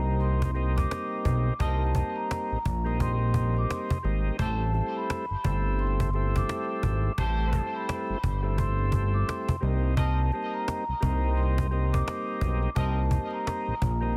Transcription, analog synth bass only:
0.00 0.87 C2 loud
1.25 1.51 B1 medium
1.60 2.02 C2 loud
2.52 2.57 A#1 soft
2.66 3.66 A#1 loud
4.04 4.31 G#1 medium
4.39 4.82 A1 loud
5.31 5.36 G1 soft
5.45 6.45 G1 medium
6.83 7.09 G#1 medium
7.18 7.61 A1 loud
8.10 8.15 G1 soft
8.23 9.24 G1 loud
9.62 10.31 C2 loud
10.89 10.94 C2 soft
11.03 12.03 C2 loud
12.41 12.68 B1 medium
12.76 13.19 C2 loud
13.68 13.73 A#1 soft
13.82 14.17 A#1 loud

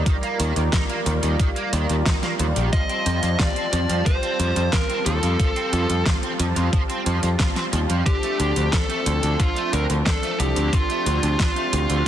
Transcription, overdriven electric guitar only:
0.06 0.15 D#3 medium
0.23 0.35 A#3 medium
0.40 0.52 D#3 medium
0.56 0.61 D#3 medium
0.73 0.81 D#4 medium
0.89 0.98 A#3 medium
1.06 1.11 D#3 medium
1.23 1.35 D#3 medium
1.39 1.48 D#3 medium
1.56 1.69 A#3 medium
1.73 1.85 D#3 medium
1.90 1.95 D#3 medium
2.06 2.15 D#4 medium
2.23 2.31 A#3 medium
2.40 2.45 D#3 medium
2.56 2.69 D#3 medium
2.73 2.81 F3 medium
2.89 3.02 C4 medium
3.06 3.19 F3 medium
3.23 3.28 F3 medium
3.40 3.48 F4 medium
3.56 3.65 C4 medium
3.73 3.78 F3 medium
3.89 4.02 F3 medium
4.06 4.15 F3 medium
4.23 4.35 C4 medium
4.40 4.52 F3 medium
4.56 4.61 F3 medium
4.73 4.81 F4 medium
4.90 4.98 C4 medium
5.06 5.11 F3 medium
5.23 5.35 F3 medium
5.39 5.48 F3 medium
5.56 5.69 C4 medium
5.73 5.85 F3 medium
5.90 5.95 F3 medium
6.06 6.15 F4 medium
6.23 6.31 C4 medium
6.40 6.45 F3 medium
6.56 6.69 F3 medium
6.73 6.81 F3 medium
6.90 7.02 C4 medium
7.06 7.19 F3 medium
7.23 7.28 F3 medium
7.39 7.48 F4 medium
7.56 7.65 C4 medium
7.73 7.78 F3 medium
7.89 8.02 F3 medium
8.06 8.15 D3 medium
8.23 8.35 A3 medium
8.39 8.52 D3 medium
8.56 8.61 D3 medium
8.73 8.81 D4 medium
8.90 8.98 A3 medium
9.06 9.11 D3 medium
9.23 9.35 D3 medium
9.40 9.48 D3 medium
9.56 9.69 A3 medium
9.73 9.85 D3 medium
9.90 9.95 D3 medium
10.06 10.15 D4 medium
10.23 10.31 A3 medium
10.40 10.45 D3 medium
10.56 10.69 D3 medium
10.73 10.81 D3 medium
10.90 11.02 A3 medium
11.06 11.19 D3 medium
11.23 11.28 D3 medium
11.40 11.48 D4 medium
11.56 11.65 A3 medium
11.73 11.78 D3 medium
11.89 12.02 D3 medium

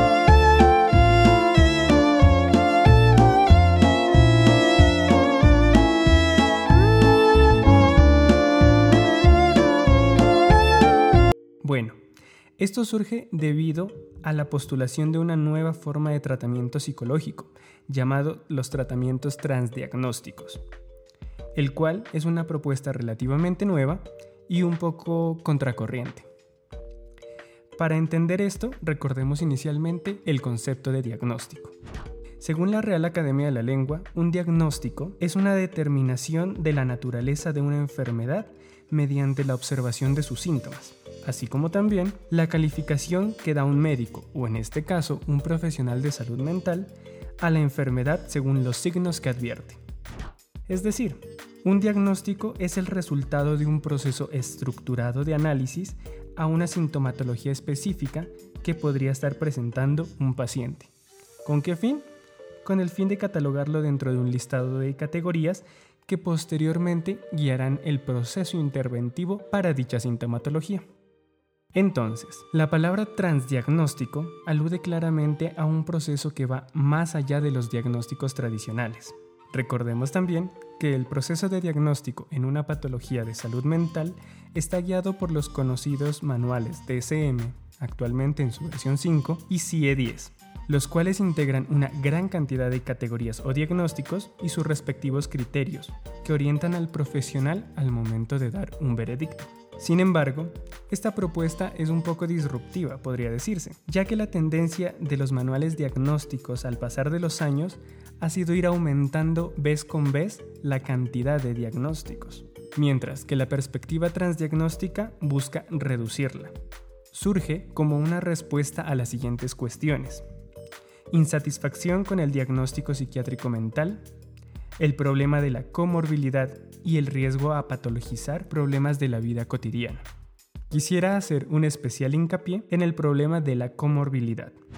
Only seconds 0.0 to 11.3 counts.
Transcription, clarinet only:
0.00 0.29 F4 medium
0.28 0.91 A4 loud
0.92 1.37 F4 medium
1.40 1.58 F4 medium
1.56 1.90 E4 medium
1.88 2.22 D4 medium
2.21 2.55 C#4 medium
2.54 2.87 F4 medium
2.86 3.18 A4 loud
3.18 3.51 G4 medium
3.49 3.82 F4 medium
4.07 4.15 F4 medium
4.14 4.80 E4 medium
4.79 5.11 D4 medium
5.11 5.41 C#4 medium
5.43 5.77 D4 medium
5.76 6.72 E4 medium
6.71 7.64 A4 loud
7.64 7.97 C#4 medium
7.96 8.93 D4 medium
8.91 9.01 E4 medium
8.99 9.07 F4 medium
9.05 9.23 E4 medium
9.22 9.55 F4 medium
9.53 9.85 D4 medium
9.85 10.15 C#4 medium
10.18 10.52 F4 medium
10.50 11.14 A4 loud
11.13 11.32 F4 medium

